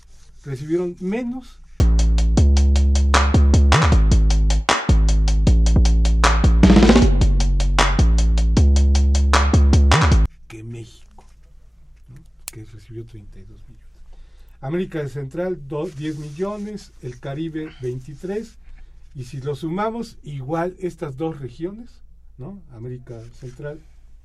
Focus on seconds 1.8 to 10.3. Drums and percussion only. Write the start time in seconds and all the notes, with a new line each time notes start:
1.99 closed hi-hat
2.18 closed hi-hat
2.37 closed hi-hat
2.57 closed hi-hat
2.76 closed hi-hat
2.95 closed hi-hat
3.15 clap, closed hi-hat
3.34 closed hi-hat
3.54 closed hi-hat
3.73 clap, closed hi-hat
3.82 clap
3.92 closed hi-hat
4.12 closed hi-hat
4.30 closed hi-hat
4.50 closed hi-hat
4.70 clap, closed hi-hat
4.89 closed hi-hat
5.09 closed hi-hat
5.28 closed hi-hat
5.47 closed hi-hat
5.66 closed hi-hat
5.85 closed hi-hat
6.05 closed hi-hat
6.25 clap, closed hi-hat
6.44 closed hi-hat
6.63 snare, closed hi-hat
6.70 snare
6.76 snare
6.83 snare, closed hi-hat, open hi-hat
6.88 snare, closed hi-hat
6.92 snare, closed hi-hat
6.97 closed hi-hat
7.02 closed hi-hat
7.21 closed hi-hat
7.40 closed hi-hat
7.60 closed hi-hat
7.79 clap, closed hi-hat
7.99 closed hi-hat
8.18 closed hi-hat
8.38 closed hi-hat
8.57 closed hi-hat
8.76 closed hi-hat
8.95 closed hi-hat
9.15 closed hi-hat
9.34 clap, closed hi-hat
9.54 closed hi-hat
9.73 closed hi-hat
9.92 clap, closed hi-hat
10.02 clap
10.12 closed hi-hat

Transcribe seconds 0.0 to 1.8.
recibieron menos